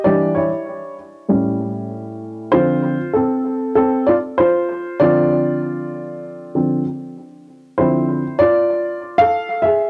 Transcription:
0.04 0.48 E3 medium
0.04 0.48 G3 soft
0.04 0.49 D4 medium
0.04 0.35 G4 medium
0.04 0.37 D5 medium
0.35 0.95 E4 medium
0.35 0.93 C#5 medium
1.29 2.49 A2 medium
1.29 2.49 G3 medium
1.29 2.49 C#4 medium
2.52 2.96 D3 medium
2.52 2.96 F3 medium
2.52 2.96 C4 medium
2.52 3.11 F4 medium
2.52 3.10 C5 medium
3.13 3.73 C4 medium
3.13 3.74 A4 medium
3.75 4.06 C4 medium
3.75 4.08 A4 medium
4.07 4.16 F4 medium
4.07 4.14 D5 medium
4.38 4.97 F4 medium
4.38 5.02 C5 medium
5.00 6.53 D3 medium
5.00 6.54 F3 soft
5.00 6.54 C4 medium
5.00 6.83 F4 medium
5.00 6.82 D5 loud
6.55 6.83 D3 soft
6.55 6.83 F3 soft
6.55 6.83 C4 soft
7.78 8.22 D3 soft
7.78 8.22 F3 soft
7.78 8.22 C4 medium
7.78 8.37 E4 medium
7.78 8.42 C5 medium
8.39 9.17 F4 medium
8.39 9.22 D5 loud
9.18 9.62 A4 medium
9.18 9.64 F5 loud
9.62 9.90 G#4 medium
9.62 9.90 E5 medium

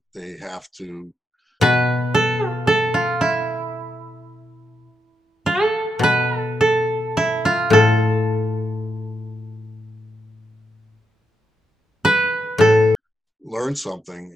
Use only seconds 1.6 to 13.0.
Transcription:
1.61 4.86 B2 medium
1.61 3.40 B4 medium
2.14 2.48 A4 medium
2.48 2.67 F4 medium
2.67 4.58 A4 medium
2.94 3.27 F4 medium
3.21 5.47 E4 medium
5.46 6.37 A4 medium
5.99 7.72 B2 soft
6.03 6.37 B4 medium
6.37 6.61 A4 medium
6.61 7.73 A4 medium
7.17 7.51 E4 medium
7.45 9.64 F4 medium
7.70 10.94 A2 soft
7.70 9.84 A4 medium
12.05 12.95 B4 medium
12.58 12.95 A2 soft
12.58 12.95 A4 medium

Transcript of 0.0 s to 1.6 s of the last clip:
they have to